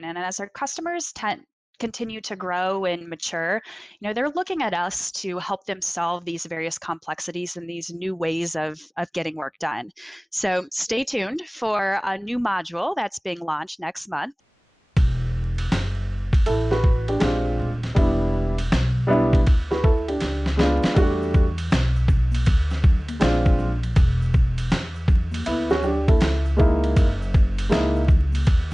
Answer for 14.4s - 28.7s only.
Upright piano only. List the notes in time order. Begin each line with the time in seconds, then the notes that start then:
16.46 E4 A4
16.71 F#4 B4
17.09 D4 G4
17.20 G#3 C4 D4 F4
17.95 G3 B3 D4 E4
19.07 G3 B3 D4 E4
19.71 F#4 B4
19.84 E4 A4
20.08 D4 G4
20.57 G#3 B3 D4 F4
20.94 G3 A3 D4 F#4
23.20 G#3 C4 D4 F4
25.46 B3 E4
25.71 C#4 F#4
25.84 D4 G4
26.08 E4 A4
26.57 G#3 A#3 D#4 E4
27.69 G#3 A#3 D#4 E4